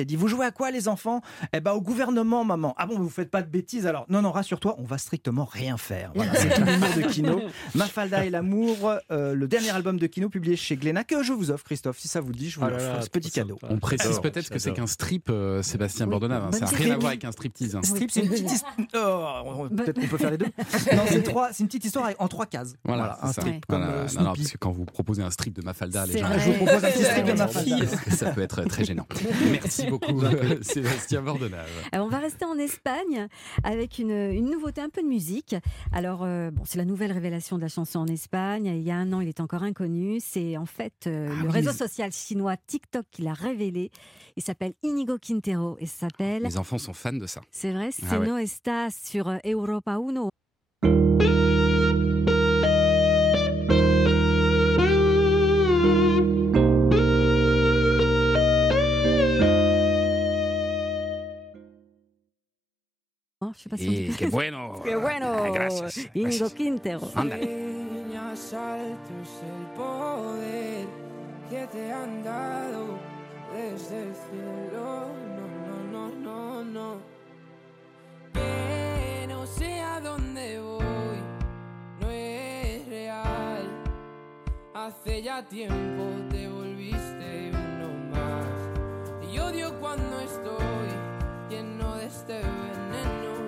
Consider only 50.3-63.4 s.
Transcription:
50.83 tine electric piano D#2 D#3 G3 D#4 F4 A#4
51.20 lead electric guitar A#4
52.28 lead electric guitar A#4
52.63 lead electric guitar D#5
53.34 lead electric guitar D5
53.69 tine electric piano D#2 D#3 G3 D#4 F4 A#4, lead electric guitar C5
54.06 lead electric guitar A#4
54.79 lead electric guitar G4
55.72 lead electric guitar F4
55.83 tine electric piano G3 D#4 F4 A#4
56.54 tine electric piano C2 C3 A#3 D#4 G4 C5
56.92 lead electric guitar A#4
58.00 lead electric guitar A#4
58.35 lead electric guitar D#5
58.71 lead electric guitar D5
59.04 tine electric piano A#3 D#4 G4 C5
59.25 lead electric guitar C5
59.39 tine electric piano F2 G#3 D#4 F4 C5, lead electric guitar D#5
61.54 tine electric piano G#3 D#4 F4 C5

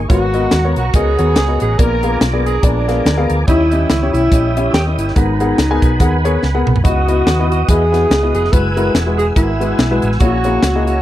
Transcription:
Already playing: tonewheel organ C#6
0.08 fingered electric bass G#1, grand piano G#2 B3 F#4 A#4 C#5, saxophone section A#3 B3 F#4, alto saxophone F#4, tonewheel organ A#4 F#5 A#5, kick, closed hi-hat
0.34 grand piano B3 F#4 A#4 D#5, closed hi-hat
0.51 fingered electric bass D#2, snare, closed hi-hat
0.64 grand piano B3 F#4 A#4 C#5
0.76 fingered electric bass B1, saxophone section F#4, alto saxophone F#4, closed hi-hat
0.94 fingered electric bass C#2, saxophone section B3 C#4 G#4, grand piano B3 F#4 A#4 D#5, alto saxophone G#4, kick, closed hi-hat
1.18 fingered electric bass D#2, grand piano B3 F#4 A#4 C#5, closed hi-hat
1.36 fingered electric bass C#2, alto saxophone G#4, snare, closed hi-hat
1.48 grand piano B3 F#4 A#4 D#5
1.60 fingered electric bass A1, saxophone section G#4, alto saxophone G#4, closed hi-hat
1.78 fingered electric bass A#1, grand piano A#2 B3 G#4 A#4 D5, saxophone section D4 F4 A#4, alto saxophone A#4, tonewheel organ G#5 D6, kick, closed hi-hat
2.03 grand piano B3 G#4 A#4 F5, closed hi-hat
2.21 fingered electric bass B1, snare, closed hi-hat
2.33 grand piano B3 G#4 A#4 D5
2.46 saxophone section G#4, alto saxophone G#4, closed hi-hat
2.63 fingered electric bass A#1, saxophone section F3 G#3 D4, grand piano B3 G#4 A#4 D5, alto saxophone D4, kick, closed hi-hat
2.88 grand piano B3 G#4 A#4 F5, snare, closed hi-hat
3.05 fingered electric bass D2, snare, closed hi-hat
3.18 grand piano B3 G#4 A#4 F5
3.30 fingered electric bass D2, closed hi-hat
3.47 fingered electric bass D#2, grand piano D#3 C#4 E4 G4 D#5, saxophone section G3 C#4 E4, alto saxophone E4, tonewheel organ C#5 E5 G5 D#6, kick, closed hi-hat
3.72 grand piano C#4 E4 G4 D#5, closed hi-hat
3.90 fingered electric bass C#2, alto saxophone E4, snare, closed hi-hat
4.02 grand piano C#4 E4 G4 C#5
4.13 fingered electric bass B1, saxophone section G3 C#4 E4, alto saxophone E4, closed hi-hat
4.32 fingered electric bass A#1, grand piano C#4 E4 G4 D#5, kick, closed hi-hat
4.57 grand piano C#4 E4 G4 E5, closed hi-hat
4.73 fingered electric bass D#2, saxophone section A#3 C#4 G4, alto saxophone G4, snare, closed hi-hat
4.87 grand piano C#4 E4 G4 D#5
4.97 fingered electric bass G1, alto saxophone E4, closed hi-hat
5.08 snare
5.15 fingered electric bass G#1, grand piano G#2 B3 G#4 A#4 F#5, saxophone section F#3 B3 D#4, alto saxophone D#4, tonewheel organ B4 F#5 G#5 B5, kick, closed hi-hat
5.40 grand piano B3 G#4 A#4 F#5, closed hi-hat
5.58 fingered electric bass C#2, snare, closed hi-hat
5.71 grand piano B3 G#4 A#4 G#5
5.82 fingered electric bass B1, kick, closed hi-hat
6.00 fingered electric bass D#2, grand piano B3 G#4 A#4 F#5, kick, closed hi-hat
6.24 grand piano B3 G#4 A#4 C#5, closed hi-hat
6.43 fingered electric bass C#2, snare
6.55 grand piano B3 G#4 A#4 F#5
6.67 fingered electric bass C2, mid tom
6.76 floor tom
6.84 fingered electric bass C#2, grand piano C#3 B3 E4 F#4 D#5, saxophone section B3 D#4 F#4, alto saxophone F#4, tonewheel organ B4 D#5 F#5 D#6, kick, closed hi-hat
7.08 grand piano B3 E4 F#4 D#5, closed hi-hat
7.27 fingered electric bass D#2, snare, closed hi-hat
7.39 grand piano B3 E4 F#4 D#5
7.51 alto saxophone F#4, saxophone section F#4, closed hi-hat
7.68 fingered electric bass E2, grand piano B3 E4 F#4 D#5, saxophone section B3 E4 G#4, alto saxophone G#4, kick, closed hi-hat
7.92 grand piano B3 E4 F#4 B4, snare, closed hi-hat
8.10 fingered electric bass C#2, snare, closed hi-hat
8.23 grand piano B3 E4 F#4 D#5
8.34 fingered electric bass F1, alto saxophone G#4, saxophone section G#4, closed hi-hat
8.45 snare
8.52 fingered electric bass F#1, grand piano G#3 E4 F#4 B4, saxophone section E4 G#4 B4, alto saxophone B4, tonewheel organ F#5 G#5 E6, kick, closed hi-hat
8.76 grand piano G#3 E4 F#4 A#4, closed hi-hat
8.94 fingered electric bass E1, snare, closed hi-hat
9.06 grand piano G#3 E4 F#4 B4
9.18 alto saxophone G#4, saxophone section G#4, closed hi-hat
9.36 fingered electric bass G#1, grand piano G#3 E4 F#4 A#4, saxophone section G#3 B3 E4, alto saxophone E4, kick, closed hi-hat
9.60 grand piano G#3 E4 F#4 B4, closed hi-hat
9.78 fingered electric bass B1, snare, closed hi-hat
9.91 grand piano G#3 E4 F#4 B4
10.02 fingered electric bass A1, closed hi-hat
10.12 snare
10.20 fingered electric bass A#1, grand piano A#2 A#3 E4 G#4 C#5, saxophone section C#4 F#4, alto saxophone F#4, tonewheel organ C#5 A#5, kick, closed hi-hat
10.44 grand piano A#3 E4 G#4 C#5, closed hi-hat
10.63 fingered electric bass C#2, snare, closed hi-hat
10.75 grand piano A#3 E4 G#4 D#5
10.86 alto saxophone F#4, saxophone section F#4, closed hi-hat

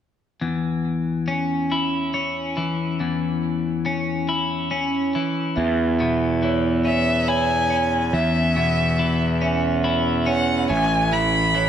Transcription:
0.41 clean electric guitar E2
1.28 clean electric guitar C#4
1.72 clean electric guitar E4
2.14 clean electric guitar C#4
2.57 clean electric guitar E3
3.00 clean electric guitar E2
3.86 clean electric guitar C#4
4.29 clean electric guitar E4
4.71 clean electric guitar C#4
5.15 clean electric guitar E3
5.56 clean electric guitar E2, picked electric bass E2, vibraphone E5
6.00 clean electric guitar B2
6.43 clean electric guitar E3, vibraphone C#5
6.85 clean electric guitar C#4, violin E5
7.28 clean electric guitar E4, vibraphone C#5, violin G#5
7.70 clean electric guitar C#4
8.13 picked electric bass E2, clean electric guitar E2, vibraphone E5, violin E5
8.56 clean electric guitar B2, vibraphone F#5
8.99 clean electric guitar E3
9.42 clean electric guitar C#4, vibraphone E5
9.84 clean electric guitar E4
10.26 clean electric guitar C#4, vibraphone C#5, violin F#5
10.69 picked electric bass A1, clean electric guitar A2, vibraphone E5, violin G#5
11.12 clean electric guitar E3, violin B5
11.55 clean electric guitar E3, vibraphone C#5

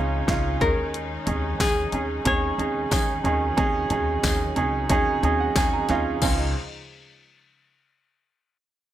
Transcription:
Already playing: upright bass C#2, upright piano G#2 C#4 D#4 F4 G#4, string section F3 G#3 C#4 D#4
0.27 upright bass C#2, upright piano C#4 D#4 F4, kick, snare, closed hi-hat
0.60 upright bass D#2, upright piano D#3 C#4 D#4 G#4, string section D#3, hollow-body jazz guitar A#4, kick, closed hi-hat, floor tom
0.94 closed hi-hat
1.26 upright bass D#2, upright piano C#4 D#4 G#4, closed hi-hat, floor tom
1.59 upright bass D#2, upright piano C#4 D#4 G#4, hollow-body jazz guitar G#4, kick, snare, closed hi-hat, tambourine
1.92 upright bass D#2, upright piano C#4 D#4 G#4, closed hi-hat
2.25 upright bass D#2, upright piano C#4 D#4 G#4, hollow-body jazz guitar C#5, kick, closed hi-hat
2.58 upright bass D#2, upright piano C#4 D#4 G#4, closed hi-hat
2.91 upright bass D#2, upright piano C#4 D#4 G#4, kick, snare, closed hi-hat, tambourine
3.24 upright bass D#2, upright piano D#3 C#4 D#4 G#4, string section F#3, closed hi-hat, floor tom
3.57 upright bass D#2, upright piano C#4 D#4 G#4, kick, closed hi-hat
3.90 upright bass D#2, upright piano C#4 D#4 G#4, closed hi-hat, floor tom
4.23 upright bass D#2, upright piano C#4 D#4 G#4, kick, snare, closed hi-hat, tambourine
4.56 upright bass C#2, upright piano C#4 D#4 G#4, closed hi-hat, floor tom
4.89 upright bass D#2, upright piano C#4 D#4 G#4, kick, closed hi-hat
5.23 upright bass D#2, upright piano C#4 D#4 G#4 D#5, closed hi-hat
5.40 upright piano F#5
5.56 upright bass D#2, upright piano C#4 D#4 G#4 G#5, kick, snare, closed hi-hat, tambourine
5.73 upright piano A#5
5.89 upright bass D#2, upright piano C#4 D#4 F4, snare, closed hi-hat, floor tom
6.21 upright bass C#2, upright piano C#2 C#4 D#4 F4, string section C#3 F3 G#3 D#4, kick, crash, tambourine

